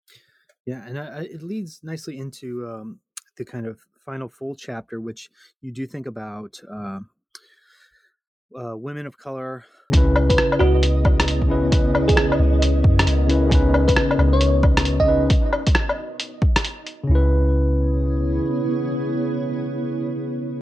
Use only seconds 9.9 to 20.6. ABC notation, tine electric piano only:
X:1
M:4/4
L:1/8
Q:"Swing 16ths" 1/4=134
K:C#dor
V:1 name="Tine electric piano"
[C,CEB]6- [C,CEB] [C,CEB] | [C,CEB] z6 [C,CEB] | [C,CDB]6- [C,CDB] [C,CDB] | z8 |
[C,CEB]8- | [C,CEB]8 |]